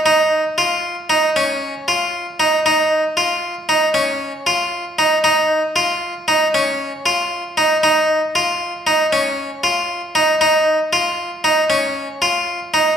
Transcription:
0.06 D#4
0.58 F4
1.10 D#4
1.36 C#4
1.88 F4
2.40 D#4
2.66 D#4
3.17 F4
3.69 D#4
3.94 C#4
4.47 F4
4.99 D#4
5.24 D#4
5.76 F4
6.28 D#4
6.54 C#4
7.06 F4
7.57 D#4
7.83 D#4
8.35 F4
8.87 D#4
9.13 C#4
9.64 F4
10.15 D#4
10.41 D#4
10.93 F4
11.44 D#4
11.70 C#4
12.22 F4
12.74 D#4

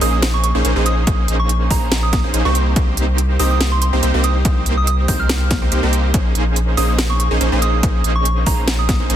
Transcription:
0.01 A#1 A#3 C#4 D#4 G#4 C5 D#6, open hi-hat
0.13 D#6
0.23 snare, closed hi-hat
0.34 C#6
0.44 C#6, closed hi-hat
0.55 A#1 A#3 C#4 D#4 G#4 C5
0.65 A#1 A#3 C#4 D#4 G#4 C5, closed hi-hat
0.76 A#1 A#3 C#4 D#4 G#4 C5
0.86 D#6, closed hi-hat
1.07 A#1 A#3 G#4 C5, kick, closed hi-hat
1.28 A#1 A#3 C#4 D#4 G#4 C5, closed hi-hat
1.40 C#6
1.49 closed hi-hat
1.71 A#1 A#3 C#4 D#4 G#4 C5 A#5, kick, open hi-hat
1.92 snare, closed hi-hat
2.03 D#6
2.13 D#6, kick, snare, closed hi-hat
2.24 A#1 A#3 C#4 D#4 G#4 C5
2.34 A#1 A#3 C#4 D#4 G#4 C5, closed hi-hat
2.45 C2 A#3 C4 D#4 G4 C5 C#6
2.55 closed hi-hat
2.76 C2 A#3 C4 D#4 G4 C5, kick, closed hi-hat
2.97 C2 A#3 C4 D#4 G4 C5, closed hi-hat
3.18 closed hi-hat
3.39 C2 A#3 C4 D#4 G4 C5 D#6, open hi-hat
3.51 D#6
3.61 snare, closed hi-hat
3.72 C6
3.82 C6, closed hi-hat
3.93 C2 A#3 C4 D#4 G4 C5
4.03 C2 A#3 C4 D#4 G4 C5, closed hi-hat
4.14 C2 A#3 C4 D#4 G4 C5
4.24 D#6, closed hi-hat
4.45 C2 A#3 C4 D#4 G4 C5, kick, closed hi-hat
4.66 C2 A#3 C4 D#4 G4 C5, closed hi-hat
4.77 D#6
4.87 D#6, closed hi-hat
5.08 C2 A#3 C4 D#4 G4 C5 G6, kick, open hi-hat
5.20 F6
5.29 snare, closed hi-hat
5.51 kick, snare, closed hi-hat
5.62 C2 A#3 C4 D#4 G4 C5
5.72 C2 A#3 C4 D#4 G4 C5, closed hi-hat
5.83 C2 A#3 C4 D#4 G4 C5
5.93 closed hi-hat
6.14 A#1 A#3 C#4 D#4 G#4, kick, closed hi-hat
6.35 A#1 A#3 C#4 D#4 G#4 C5, closed hi-hat
6.56 closed hi-hat
6.77 A#1 A#3 C#4 D#4 G#4 C5 D#6, open hi-hat
6.89 D#6
6.99 snare, closed hi-hat
7.10 C#6
7.20 C#6, closed hi-hat
7.31 A#1 A#3 C#4 D#4 G#4 C5
7.41 A#1 A#3 C#4 D#4 G#4 C5, closed hi-hat
7.52 A#1 A#3 C#4 D#4 G#4 C5
7.62 D#6, closed hi-hat
7.83 A#1 C#4 D#4, kick, closed hi-hat
8.04 A#1 A#3 C#4 D#4 G#4 C5, closed hi-hat
8.15 C#6
8.25 closed hi-hat
8.46 A#1 A#3 C#4 D#4 G#4 C5 A#5, kick, open hi-hat
8.68 snare, closed hi-hat
8.79 D#6
8.89 D#6, kick, snare, closed hi-hat
9.00 A#1 A#3 C#4 D#4 G#4 C5
9.10 A#1 A#3 C#4 D#4 G#4 C5, closed hi-hat

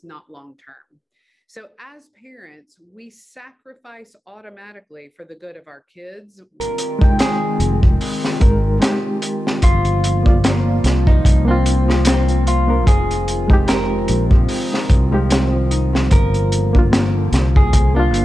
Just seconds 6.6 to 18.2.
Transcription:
Already playing: D#3 G#3 C4 F4 A#4
6.61 closed hi-hat
6.78 closed hi-hat
6.99 G#3 D#4, kick
7.04 G5
7.19 G#4, snare, closed hi-hat
7.60 F1, closed hi-hat
7.83 kick
8.01 open hi-hat
8.25 snare
8.39 G#1 G#3 D#4 A#4, kick, closed hi-hat
8.80 G#3 D#4 G4, snare, closed hi-hat
9.22 closed hi-hat
9.47 snare
9.62 G1 F3 G3 A#3 F4, kick, closed hi-hat
9.85 closed hi-hat
10.04 closed hi-hat
10.23 A#3 D5, kick
10.29 F4
10.44 A#3, snare, closed hi-hat
10.84 C2, snare, closed hi-hat
11.07 F3 D#4, kick
11.25 C2, kick, closed hi-hat
11.45 A#3 C4 D4
11.51 F4
11.66 closed hi-hat
11.88 F3, snare
12.05 A#3 C4, snare, closed hi-hat
12.28 F3, closed hi-hat
12.46 D4 F4, closed hi-hat
12.67 F3 A#3 D4 A#4
12.86 F1 D#3 F3 G#3 C4 G#4, kick, closed hi-hat
13.11 closed hi-hat
13.28 closed hi-hat
13.48 G#3 D#4, kick
13.53 G4
13.68 C4 A#4, snare, closed hi-hat
14.08 A#1, closed hi-hat
14.31 F3, kick
14.49 open hi-hat
14.72 D#4, snare
14.90 C2, kick, closed hi-hat
15.11 F3 G#3 D#4 G4
15.29 C4, snare, closed hi-hat
15.52 F3
15.70 D#4, closed hi-hat
15.93 F3, snare
16.10 G1 D3 F3 A#3 F4 A#4, kick, closed hi-hat
16.34 closed hi-hat
16.52 closed hi-hat
16.73 A#3 D4, kick
16.78 F4
16.92 A#3, snare, closed hi-hat
17.32 C2, snare, closed hi-hat
17.56 F3 G#4, kick
17.73 kick, closed hi-hat
17.94 A#3 D4 F4
18.00 F4
18.13 G1, closed hi-hat

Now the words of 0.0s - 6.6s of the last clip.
not long term. So, as parents, we sacrifice automatically for the good of our kids